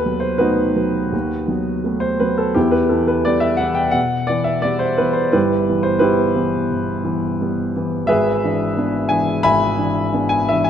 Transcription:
0.00 1.08 D#2 soft
0.00 0.23 B4 medium
0.06 0.38 F#3 soft
0.06 0.38 B3 soft
0.20 0.40 C5 medium
0.38 0.73 A3 soft
0.38 0.73 B3 soft
0.38 1.97 D#4 medium
0.38 1.97 F#4 medium
0.38 2.00 B4 medium
0.76 1.09 F#3 soft
0.76 1.08 B3 soft
1.12 2.51 D#2 soft
1.48 1.80 F#3 soft
1.48 1.81 B3 soft
1.84 2.16 A3 soft
1.84 2.17 B3 soft
2.00 2.19 C5 medium
2.20 2.53 F#3 soft
2.20 2.53 B3 soft
2.20 2.38 B4 medium
2.38 2.56 A4 medium
2.54 3.91 E2 soft
2.54 2.72 B3 medium
2.54 2.72 E4 medium
2.54 2.73 G4 medium
2.71 2.90 B4 medium
2.89 3.22 E3 soft
2.89 3.23 B3 soft
2.89 3.07 A4 medium
3.08 3.25 B4 medium
3.25 3.58 G3 soft
3.25 3.57 B3 soft
3.25 3.42 D5 medium
3.40 3.59 E5 medium
3.57 3.91 E3 soft
3.57 3.92 B3 soft
3.57 3.76 F#5 medium
3.75 3.94 G5 medium
3.91 4.51 B2 soft
3.91 4.28 F#5 medium
4.27 4.61 E3 soft
4.27 4.62 B3 soft
4.27 4.46 D5 medium
4.44 4.64 E5 medium
4.62 4.96 G3 soft
4.62 4.96 B3 soft
4.62 4.81 D5 medium
4.79 4.98 C5 medium
4.98 5.31 E3 soft
4.98 5.32 B3 soft
4.98 5.16 B4 medium
5.13 5.33 C5 medium
5.32 6.67 G1 medium
5.32 5.81 E4 medium
5.32 5.81 G4 medium
5.32 5.84 B4 medium
5.69 5.99 E3 soft
5.69 5.99 B3 soft
5.83 6.01 C5 medium
5.99 6.33 G3 soft
5.99 6.33 B3 soft
5.99 7.71 E4 medium
5.99 7.71 G4 medium
5.99 7.74 B4 medium
6.35 6.67 E3 soft
6.35 6.67 B3 soft
6.70 8.06 G1 soft
7.04 7.36 E3 soft
7.04 7.37 B3 soft
7.41 7.72 G3 soft
7.41 7.72 B3 soft
7.76 8.07 E3 soft
7.76 8.07 B3 soft
8.06 9.40 G#1 medium
8.06 9.08 G#4 medium
8.06 9.08 B4 medium
8.06 9.11 E5 medium
8.44 8.75 E3 soft
8.44 8.75 D4 soft
8.77 9.08 B3 soft
8.77 9.09 D4 soft
9.09 9.42 E3 soft
9.09 9.42 D4 soft
9.09 9.43 G#5 medium
9.43 10.70 G#1 medium
9.43 10.27 E5 medium
9.43 10.27 G#5 medium
9.43 10.31 B5 loud
9.78 10.10 E3 soft
9.78 10.11 D4 soft
10.13 10.45 B3 soft
10.13 10.45 D4 soft
10.29 10.48 G#5 medium
10.49 10.70 E3 soft
10.49 10.70 D4 soft
10.49 10.66 E5 medium
10.64 10.70 G#5 medium

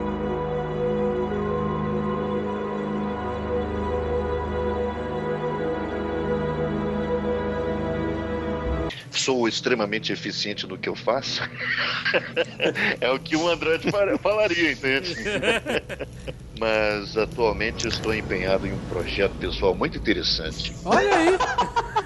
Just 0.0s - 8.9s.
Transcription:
0.00 8.89 G#1 medium
0.00 8.89 D#2 medium
0.00 8.89 G#3 medium
0.00 5.28 F#4 medium
0.00 8.89 B4 medium
1.31 8.89 G#4 medium
3.28 8.89 E4 medium
8.66 taiko medium

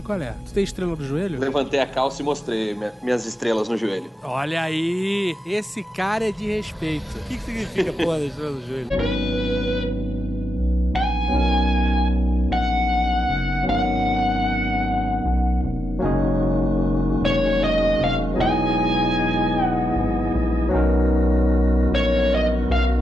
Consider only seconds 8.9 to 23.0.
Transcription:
8.93 11.26 F#3 medium
8.93 11.26 B3 soft
8.93 11.27 C#4 medium
8.98 10.56 G#1 loud
8.98 11.28 D#4 soft
8.98 9.82 B4 medium
8.98 11.29 B4 medium
10.55 10.89 B1 medium
10.94 11.28 A#1 medium
10.94 12.07 G#5 medium
11.28 13.61 F#3 medium
11.28 13.62 B3 medium
11.28 13.63 C#4 medium
11.33 12.46 B1 loud
11.33 13.64 D#4 soft
11.33 13.64 A#4 medium
12.51 13.24 A#1 medium
12.51 13.64 F#5 loud
13.29 13.63 F#1 medium
13.63 15.96 F#3 medium
13.63 15.97 B3 medium
13.63 15.98 C#4 medium
13.68 15.20 G#1 loud
13.68 15.99 D#4 medium
13.68 15.99 A#4 medium
13.68 15.60 F#5 medium
15.25 15.60 B1 medium
15.64 15.98 F1 medium
15.99 18.35 D#3 medium
15.99 18.31 F#3 medium
15.99 20.68 G#3 medium
15.99 18.32 A#3 medium
15.99 18.35 A#3 medium
15.99 18.33 C#4 medium
15.99 18.35 C#4 medium
15.99 18.35 F#4 medium
16.03 17.16 F#1 loud
16.03 18.34 D#4 medium
16.03 18.35 G#4 medium
17.21 17.95 F1 loud
17.25 17.62 C#5 medium
17.64 18.01 D#5 medium
18.00 18.34 F1 loud
18.00 18.14 F5 loud
18.34 20.69 E3 medium
18.34 20.67 F#3 medium
18.34 23.01 B3 medium
18.34 20.68 B3 medium
18.34 20.69 D#4 medium
18.34 20.69 G#4 medium
18.34 20.69 D#5 medium
18.39 19.91 E1 loud
18.39 20.69 E4 medium
18.39 20.71 G#4 medium
18.39 19.65 G#5 loud
19.65 20.31 F#5 loud
19.96 20.30 G#1 medium
20.35 20.69 A#1 medium
20.69 23.01 D#3 medium
20.69 23.01 F#3 medium
20.69 23.01 B3 medium
20.69 23.01 C#4 medium
20.69 23.01 F#4 medium
20.69 23.01 A#4 medium
20.74 21.86 B1 loud
20.74 23.01 D#4 medium
20.74 23.01 A#4 medium
21.91 22.65 A#1 medium
21.91 22.33 C#5 loud
22.35 22.45 D#5 medium
22.70 23.01 B1 loud
22.70 22.82 F5 medium

